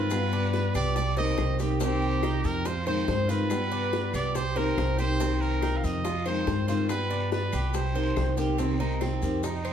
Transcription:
Already playing: upright bass G2, steel-string acoustic guitar D#3 C4, cuban tres F4, trumpet B4
0.10 steel-string acoustic guitar G3 B3 F4, high bongo, long guiro, claves, maracas
0.32 cuban tres D4, maracas
0.53 high bongo, short guiro, maracas
0.74 upright bass C2, cuban tres G4, trumpet D5, high bongo, short guiro, claves, maracas
0.96 trumpet D5, muted steel-string acoustic guitar stroke, high bongo, long guiro, maracas
1.17 steel-string acoustic guitar D#3 A#3 C4 G4, cuban tres C5, trumpet D#5, high bongo, maracas
1.38 upright bass C2, steel-string acoustic guitar D#3 A#3 C4 G4, high bongo, low bongo, short guiro, claves, maracas
1.59 steel-string acoustic guitar D#3 A#3 C4 G4, cuban tres G4, high bongo, short guiro, maracas
1.80 steel-string acoustic guitar C3 D#3 A#3 C4 G4, cuban tres C4, trumpet G4, high bongo, long guiro, maracas
2.02 maracas
2.23 cuban tres D#4, high bongo, short guiro, claves, maracas
2.44 upright bass F2, trumpet A#4, short guiro, maracas
2.65 cuban tres F4, trumpet C5, muted steel-string acoustic guitar stroke, high bongo, long guiro, maracas
2.86 steel-string acoustic guitar D#3 G#3 C4 F4, cuban tres C5, trumpet C5, claves, maracas
3.07 upright bass G2, steel-string acoustic guitar D#3 G#3 C4 F4, high bongo, low bongo, short guiro, maracas
3.28 steel-string acoustic guitar D#3 G#3 C4 F4, cuban tres F4, trumpet B4, short guiro, maracas
3.50 steel-string acoustic guitar G3 B3 F4, high bongo, long guiro, claves, maracas
3.72 cuban tres D4, maracas
3.92 high bongo, short guiro, maracas
4.13 upright bass C2, cuban tres G4, trumpet D5, high bongo, short guiro, claves, maracas
4.35 trumpet C5, muted steel-string acoustic guitar stroke, high bongo, long guiro, maracas
4.56 steel-string acoustic guitar D#3 A#3 C4 G4, trumpet A#4, cuban tres C5, high bongo, maracas
4.77 upright bass C2, steel-string acoustic guitar D#3 A#3 C4 G4, high bongo, low bongo, short guiro, claves, maracas
4.98 steel-string acoustic guitar D#3 A#3 C4 G4, cuban tres G4, trumpet C5, high bongo, short guiro, maracas
5.20 steel-string acoustic guitar C3 D#3 A#3 C4 G4, cuban tres C4, high bongo, long guiro, maracas
5.41 trumpet A#4, maracas
5.62 cuban tres D#4, high bongo, short guiro, claves, maracas
5.77 trumpet F5
5.84 upright bass F2, trumpet D#5, short guiro, maracas
6.04 cuban tres F4, muted steel-string acoustic guitar stroke, high bongo, long guiro, maracas
6.26 steel-string acoustic guitar D#3 G#3 C4 F4, cuban tres C5, trumpet C5, claves, maracas
6.46 upright bass G2, steel-string acoustic guitar D#3 G#3 C4 F4, high bongo, low bongo, short guiro, maracas
6.68 steel-string acoustic guitar D#3 G#3 C4 F4, cuban tres F4, trumpet C5, short guiro, maracas
6.88 steel-string acoustic guitar G3 B3 F4, trumpet B4, high bongo, long guiro, claves, maracas
7.11 cuban tres D4, maracas
7.32 trumpet B4, high bongo, short guiro, maracas
7.53 upright bass C2, cuban tres G4, high bongo, short guiro, claves, maracas
7.73 trumpet C5, muted steel-string acoustic guitar stroke, high bongo, long guiro, maracas
7.94 steel-string acoustic guitar D#3 A#3 C4 G4, cuban tres C5, high bongo, maracas
8.16 upright bass C2, steel-string acoustic guitar D#3 A#3 C4 G4, high bongo, low bongo, short guiro, claves, maracas
8.37 steel-string acoustic guitar D#3 A#3 C4 G4, cuban tres G4, high bongo, short guiro, maracas
8.57 steel-string acoustic guitar C3 D#3 A#3 C4 G4, cuban tres C4, high bongo, long guiro, maracas
8.79 steel-string acoustic guitar A#3 C4 G4, cuban tres D#4, maracas
9.01 steel-string acoustic guitar D#3 A#3 C4 G4, cuban tres C4, high bongo, short guiro, claves, maracas
9.22 upright bass F2, steel-string acoustic guitar D#3 A#3 C4 G4, short guiro, maracas
9.43 cuban tres D#4, trumpet D#4, muted steel-string acoustic guitar stroke, high bongo, long guiro, maracas
9.65 cuban tres C4, claves, maracas

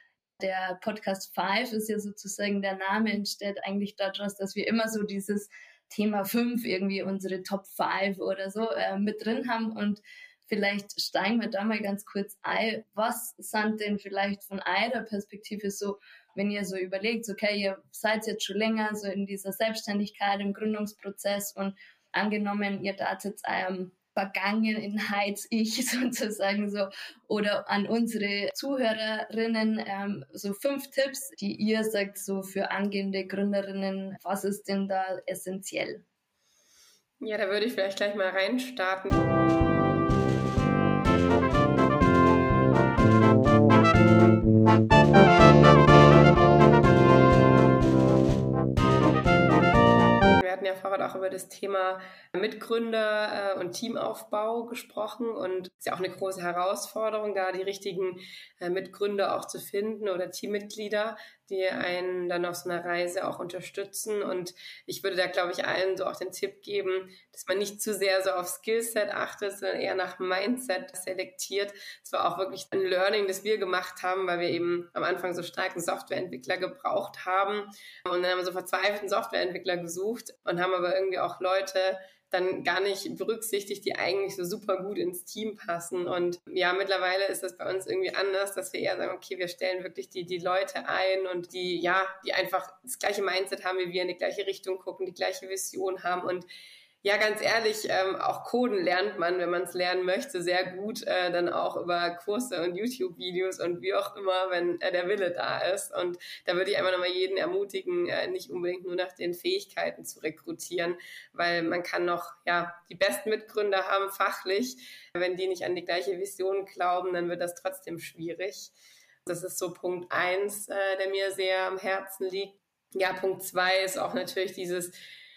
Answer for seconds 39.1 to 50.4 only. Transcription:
39.11 tuba C2, trombone section E3 C4, euphonium E4, woodwind section G4, cornet G4, concert bass drum, snare
39.35 french horn section C4 E4
39.48 snare
39.60 tuba G1, concert bass drum
39.84 french horn section C4 E4
40.09 tuba C2, concert bass drum, snare
40.33 french horn section C4 E4
40.56 tuba G1, euphonium G2, woodwind section C4, cornet G4, concert bass drum, snare
40.80 french horn section C4 E4
41.04 tuba F2, euphonium A2, woodwind section C4, cornet A4, concert bass drum, snare, crash
41.17 snare
41.28 euphonium A#2, trombone section F3 A3, french horn section A3 C4 F4, woodwind section D4, cornet A#4, snare
41.41 euphonium C3, woodwind section E4, cornet C5
41.53 tuba C2, euphonium D3, woodwind section F4, cornet D5, concert bass drum, snare
41.77 euphonium C3, trombone section F3 A3, french horn section A3 C4 F4, woodwind section E4, cornet C5, snare
41.89 euphonium D3, woodwind section F4, cornet D5
42.00 tuba F2, euphonium C3, woodwind section F4, cornet C5, concert bass drum, snare
42.13 snare
42.25 trombone section F3 A3, french horn section A3 C4 F4, snare
42.49 tuba C2, concert bass drum
42.73 euphonium A#2, trombone section F3 A3, french horn section A3 C4 F4, woodwind section D4, cornet A#4, snare
42.97 tuba A2, euphonium C3, woodwind section F4, cornet C5, concert bass drum, snare, crash
43.10 snare
43.20 euphonium C3, trombone section F3 A3, french horn section F3 C4 F4, woodwind section E4, cornet C5, snare
43.45 tuba A2, euphonium D3, woodwind section F4, cornet D5, concert bass drum, snare
43.69 euphonium C3, trombone section F3 A3, french horn section F3 C4 F4, woodwind section E4, cornet C5, snare
43.82 euphonium E3, woodwind section G4, cornet E5
43.93 tuba A2, euphonium F3, woodwind section A4, cornet F5, concert bass drum, snare
44.06 snare
44.17 trombone section F3 A3, french horn section F3 C4 F4, snare
44.42 tuba A2, concert bass drum
44.65 trombone section F3 A3, french horn section F3 C4 F4, snare
44.91 tuba D2, french horn section F3 A3 F4, euphonium A3, woodwind section D5, cornet A5, concert bass drum, snare, crash
45.03 snare
45.13 trombone section F3 A3, euphonium G3, woodwind section A#4, cornet G5, snare
45.26 euphonium F3, woodwind section A4, cornet F5
45.37 tuba D2, euphonium E3, woodwind section G4, cornet E5, concert bass drum, snare
45.62 euphonium D3, trombone section F3 A3, woodwind section F4, cornet D5, snare
45.75 euphonium C3, woodwind section E4, cornet C5
45.87 tuba D2, euphonium D3, french horn section F3 A3 F4, woodwind section F4, cornet D5, concert bass drum, snare
45.99 snare
46.10 euphonium E3, trombone section F3 A3, woodwind section G4, cornet E5, snare
46.22 euphonium F3, woodwind section A4, cornet F5
46.35 tuba D2, euphonium D3, french horn section F3 A3 F4, woodwind section F4, cornet D5, concert bass drum
46.59 euphonium C3, trombone section F3 A3, woodwind section E4, cornet C5, snare
46.71 euphonium A#2, woodwind section D4, cornet A#4
46.83 tuba C2, euphonium C3, french horn section F3 A3 F4, woodwind section F4, cornet C5, concert bass drum, snare, crash
46.95 snare
47.08 trombone section F3 A3, snare
47.32 tuba C2, concert bass drum, snare
47.56 trombone section F3 A3, snare
47.80 tuba C2, french horn section G3 C4 E4, concert bass drum, snare
48.06 trombone section E3 C4
48.28 tuba C2, concert bass drum, snare
48.53 trombone section E3 C4
48.77 tuba C2, euphonium C3, woodwind section D#4, cornet C5, concert bass drum, snare, crash
48.90 snare
49.01 euphonium D3, french horn section F3 A3 D#4, trombone section F3 D#4, woodwind section F4, cornet D5, snare
49.13 euphonium D#3, woodwind section G4, cornet D#5
49.24 tuba C2, euphonium F3, woodwind section A4, cornet F5, concert bass drum, snare
49.49 euphonium D#3, french horn section F3 A3 D#4, trombone section F3 D#4, woodwind section G4, cornet D#5, snare
49.60 euphonium F3, woodwind section A4, cornet F5
49.73 tuba A#1, euphonium A#3, woodwind section D5, cornet A#5, concert bass drum, snare
49.86 snare
49.98 trombone section F3 D4, french horn section F3 A#3 D4, snare
50.21 tuba F2, euphonium G3, woodwind section A#4, cornet G5, concert bass drum

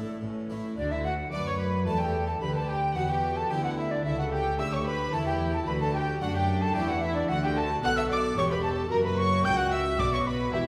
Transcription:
Already playing: harpsichord A2 A3 D4 E4, viola section A3, violin section E4, flute A4
0.21 double bass section A1, harpsichord A2, cello section A2, viola section E3, violin section C#4 A4
0.49 double bass section A1, harpsichord A2 A3 C#4 E4, cello section A2, viola section A3, violin section E4
0.77 double bass section D2, harpsichord D3, cello section D3, violin section D4 D5, viola section F#4, flute D5
0.91 violin section E4 E5, flute E5
1.04 violin section F#4 F#5, flute F#5
1.31 double bass section F#2, harpsichord F#3 A3 D4 F#4, cello section F#3, viola section B4, violin section D5 D6, flute D6
1.46 violin section C#5 C#6, flute C#6
1.59 violin section B4 B5, flute B5
1.86 double bass section E2, harpsichord E3 A3 D4 F#4, cello section E3, violin section A4 A5, viola section A4, flute A5
2.00 violin section G4 G5, flute G5
2.27 violin section A4 A5, flute A5
2.41 double bass section D2, cello section D3, harpsichord D3, viola section G4, violin section B4 B5, flute B5
2.55 violin section A4 A5, flute A5
2.69 violin section G4 G5, flute G5
2.95 double bass section E2, cello section E3, harpsichord E3 B3 E4, viola section F#4, violin section F#4 F#5, flute F#5
3.09 violin section G4 G5, flute G5
3.36 violin section A4 A5, flute A5
3.50 double bass section D2, cello section D3, harpsichord D3 B3 E4, viola section E4, violin section G4 G5, flute G5
3.63 violin section F#4 F#5, flute F#5
3.77 violin section E4 E5, flute E5
3.91 violin section D4 D5, flute D5
4.04 double bass section C#2, cello section C#3, harpsichord C#3, violin section E4 E5, viola section A4, flute E5
4.19 violin section F#4 F#5, flute F#5
4.31 violin section G4 G5, flute G5
4.58 double bass section D2, harpsichord D3 A3 E4, cello section D3, viola section G4, violin section E5 E6, flute E6
4.71 violin section C#5 C#6, flute C#6
4.86 violin section B4 B5, flute B5
5.13 double bass section E2, harpsichord E3 A3 E4, cello section E3, viola section E4, violin section A4 A5, flute A5
5.26 violin section G4 G5, flute G5
5.54 violin section A4 A5, flute A5
5.67 double bass section D2, harpsichord D3, cello section D3, viola section F#4, violin section B4 B5, flute B5
5.80 violin section A4 A5, flute A5
5.94 violin section G4 G5, flute G5
6.21 double bass section F#2, cello section F#3, harpsichord F#3 A3 D4 F#4, viola section D4, violin section F#4 F#5, flute F#5
6.34 violin section G4 G5, flute G5
6.62 violin section A4 A5, flute A5
6.74 double bass section E2, harpsichord E3 A3 D4 F#4, cello section E3, viola section E4, violin section G4 G5, flute G5
6.88 violin section F#4 F#5, flute F#5
7.01 violin section E4 E5, flute E5
7.14 violin section D4 D5, flute D5
7.29 double bass section D2, harpsichord D3, cello section D3, viola section F#4, violin section F#4 F#5, flute F#5
7.42 violin section G4 G5, flute G5
7.55 violin section A4 A5, flute A5
7.83 double bass section B1, harpsichord B2 B3 D4 F#4, cello section B2, viola section A4, violin section F#5 F#6, flute F#6
7.96 violin section E5 E6, flute E6
8.10 violin section D5 D6, flute D6
8.37 double bass section E1, cello section E2, harpsichord E2 C#4 G4, viola section G4, violin section C#5 C#6, flute C#6
8.51 violin section B4 B5, flute B5
8.63 violin section A4 A5, flute A5
8.90 double bass section F#1, harpsichord F#2, cello section F#2, viola section F#4, violin section A#4 A#5, flute A#5
9.04 violin section B4 B5, flute B5
9.18 violin section C#5 C#6, flute C#6
9.45 cello section C#2, double bass section C#2, harpsichord C#2 A#3 E4 F#4, violin section G5 G6, flute G6
9.58 violin section F#5 F#6, flute F#6
9.72 violin section E5 E6, flute E6
9.99 double bass section B1, harpsichord B2 B3 D4 F#4, cello section B2, viola section F#4, violin section D5 D6, flute D6
10.13 violin section C#5 C#6, flute C#6
10.27 violin section B4 B5, flute B5
10.53 double bass section E1, harpsichord E2, cello section E2, violin section E4 E5, viola section G4, flute E5

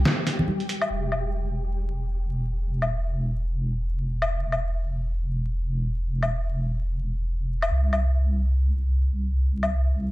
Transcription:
Already playing: synth texture G3 G4
0.05 snare
0.27 snare, closed hi-hat
0.39 low conga
0.48 high conga
0.60 closed hi-hat
0.69 closed hi-hat
0.82 low woodblock
0.90 wobble bass E1
1.12 low woodblock
2.82 low woodblock
4.22 low woodblock
4.52 low woodblock
6.23 low woodblock
7.62 low woodblock
7.71 wobble bass C2
7.93 low woodblock
9.63 low woodblock

